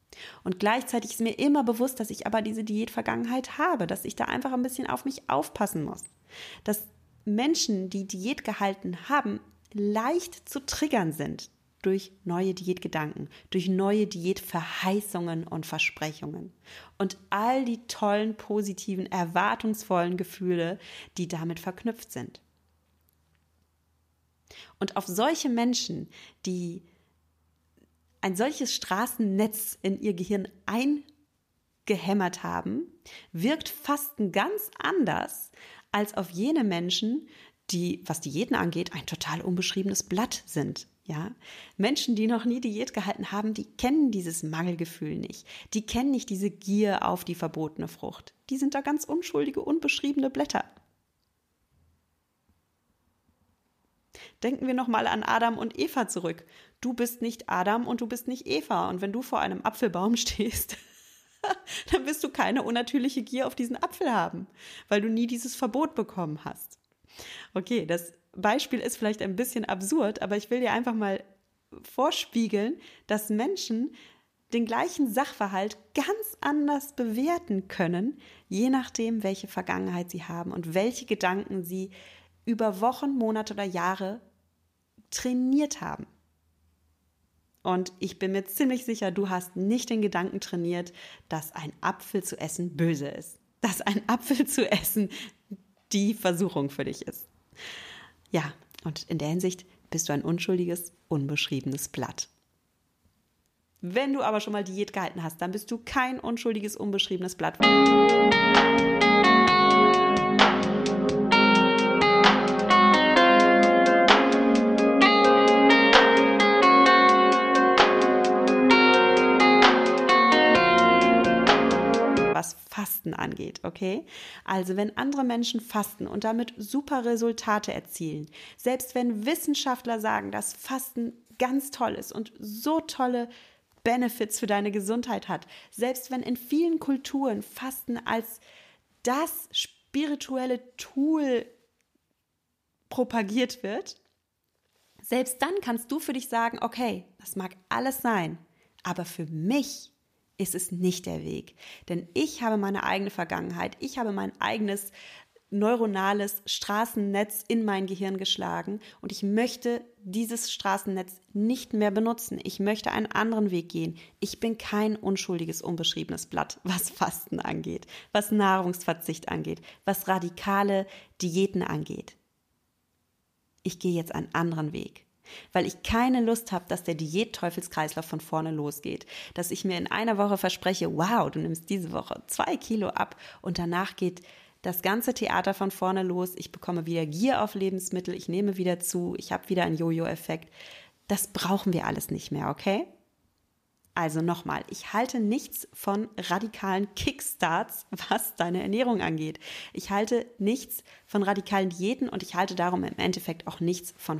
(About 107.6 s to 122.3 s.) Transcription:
<<
  \new Staff \with { instrumentName = "Harp" } { \time 4/4 \key bes \minor \tempo 4 = 130 r1 | r1 | r1 | c''4 des'8 c''8 aes'8 des'4 aes'8 |
des'8 c''8 aes'8 des'8 c''8 aes'8 des'4 | c''4 ges'8 c''8 aes'8 ges'4 aes'8 | ges'8 c''8 aes'8 ges'8 c''8 aes'8 ges'4 | c''4 des'8 c''8 aes'8 des'4 aes'8 | }
  \new Staff \with { instrumentName = "Clean electric guitar" } { \time 4/4 \key bes \minor aes'4. bes'4. aes'8 ges'8 | ges'2 r2 | bes'4. aes'8 r4 ges'8 ees'8 | f'2 r2 |
aes'4. bes'4. aes'8 ges'8 | ges'2 r2 | bes'4. aes'8 r4 ges'8 ees'8 | f'2 r2 | }
  \new Staff \with { instrumentName = "Ambient pad" } { \time 4/4 \key bes \minor << { <aes bes des'>1 | <ges c'>1~ | <ges c'>1 | des'1~ |
des'1 | <ges c'>1~ | <ges c'>1 | <aes des'>1 | } \\ { r1 | r1 | r1 | bes1~ |
bes1 | aes1 | bes1~ | bes1 | } >> }
  \new Staff \with { instrumentName = "808-style bass" } { \clef bass \time 4/4 \key bes \minor bes,,4. bes,,4 bes,,4. | aes,,4. aes,,8. c,16 aes,,4 aes,,8~ | aes,,4. aes,,4~ aes,,16 c,4~ c,16 | r1 |
r1 | r1 | r1 | bes,,4. bes,,4 bes,,8 r8 bes,,8 | }
  \new DrumStaff \with { instrumentName = "Drums" } \drummode { \time 4/4 hh8 hh8 hh8 <hh bd>8 <hc hh>8 <hh bd>8 hh8 hh8 | <hh bd>8 hh8 hh8 <hh bd>8 <hc hh>8 hh8 hh8 <hh bd>8 | hh8 hh8 hh8 <hh bd>8 <hc hh>8 hh16 hh16 hh8 hh8 | hh8 hh8 hh8 hh8 <hc hh>8 hh8 hh8 hh8 |
hh8 hh8 hh8 hh8 <hc hh>8 hh8 hh8 hh8 | hh8 hh8 hh8 hh8 <hc hh>8 hh8 hh8 hh8 | hh8 hh8 hh8 hh8 <hc hh>8 hh16 hh16 hh8 hh8 | <hh bd>8 hh8 hh8 <hh bd>8 <hc hh>8 hh8 hh8 <hh bd>8 | }
>>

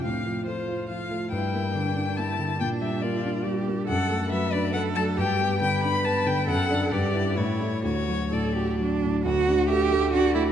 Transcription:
<<
  \new Staff \with { instrumentName = "Violin" } { \time 3/4 \key g \dorian \tempo 4 = 139 f''4 c''4 f''4 | g''2 a''4 | g''8 e''8 d''4 r4 | \key d \major fis''4 e''8 d''8 fis''8 a''8 |
g''4 g''8 b''8 a''8 g''8 | fis''4 d''4 cis''4 | cis''4 d''4 r4 | fis''4 e''4 d''4 | }
  \new Staff \with { instrumentName = "Cello" } { \time 3/4 \key g \dorian c'4 f'2 | e'4 d'4 e'4 | d'4 f'4 g'4 | \key d \major a'4 b'4 a'4 |
g'4 b'2 | a'4 g'4 e'4 | fis'4 a'8 g'8 d'4 | fis'4 g'4 fis'8 e'8 | }
  \new Staff \with { instrumentName = "Grand piano" } { \time 3/4 \key g \dorian a,8 f8 a8 f'8 f8 a8 | g,8 bes8 d8 d'8 bes8 d8 | bes,8 g8 bes8 d'8 g8 bes8 | \key d \major fis,8 a8 fis8 d'8 a8 fis8 |
g,8 b8 d8 d'8 b8 d8 | fis,8 <d' d''>8 g,8 <e' b'>8 a,8 <e' a'>8 | d,8 fis8 a,8 fis'8 fis8 a,8 | d,8 d'8 a'8 a8 d'8 a8 | }
>>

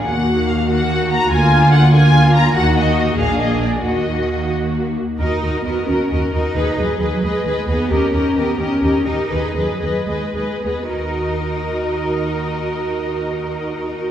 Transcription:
<<
  \new Staff \with { instrumentName = "Violin section" } { \time 6/8 \key ees \minor \tempo 4. = 89 ges''4 f''8 ges''4 bes''8 | aes''4 ges''8 aes''4 bes''8 | ges''8 ees''4 f''8 ees''8 d''8 | ees''4. r4. |
ees''8 ees''8 ees''8 ees''8 ees''8 ees''8 | ees''8 ees''8 ees''8 ees''8 ees''8 ees''8 | ees''8 ees''8 ees''8 ees''8 ees''8 ees''8 | ees''8 ees''8 ees''8 ees''8 ees''8 ees''8 |
ees''2.~ | ees''2. | }
  \new Staff \with { instrumentName = "Violin section" } { \time 6/8 \key ees \minor r4. ges'4. | f'4. f'4. | ges'4. aes'4. | ges'2~ ges'16 r8. |
bes'8 bes'8 bes'8 bes'8 bes'8 bes'8 | ces''8 ces''8 ces''8 ces''8 ces''8 ces''8 | bes'8 bes'8 bes'8 bes'8 bes'8 bes'8 | ces''8 ces''8 ces''8 ces''8 ces''8 ces''8 |
bes'2.~ | bes'2. | }
  \new Staff \with { instrumentName = "Viola section" } { \time 6/8 \key ees \minor << { bes4. bes4. | bes4. bes4. | bes4. bes4. | bes2~ bes8 r8 |
ges'8 ges'8 ges'8 ges'8 ges'8 ges'8 | aes'8 aes'8 aes'8 aes'8 aes'8 aes'8 | g'8 g'8 g'8 g'8 g'8 g'8 | aes'8 aes'8 aes'8 aes'8 aes'8 aes'8 |
ges'2.~ | ges'2. | } \\ { ges'4. ges'4. | f'4. f'4. | ges'8. ees'8. d'4. | ges'2~ ges'8 r8 |
r2. | r2. | r2. | r2. |
r2. | r2. | } >> }
  \new Staff \with { instrumentName = "Cello section" } { \time 6/8 \key ees \minor ees2. | d2. | ees4. bes,4. | ees2~ ees8 r8 |
ees'4 ces'8 des'4 ees'8~ | ees'8 ges4 aes4 ces'8 | des'4 ces'8 des'4 ees'8~ | ees'8 ges4 aes4 ces'8 |
ees'2.~ | ees'2. | }
  \new Staff \with { instrumentName = "Double bass section" } { \clef bass \time 6/8 \key ees \minor ees,2. | d,2. | ees,4. bes,,4. | ees,2~ ees,8 r8 |
ees,8 ees,8 ees,8 ees,8 ees,8 ees,8 | ees,8 ees,8 ees,8 ees,8 ees,8 ees,8 | ees,8 ees,8 ees,8 ees,8 ees,8 ees,8 | ees,8 ees,8 ees,8 ees,8 ees,8 ees,8 |
ees,2.~ | ees,2. | }
>>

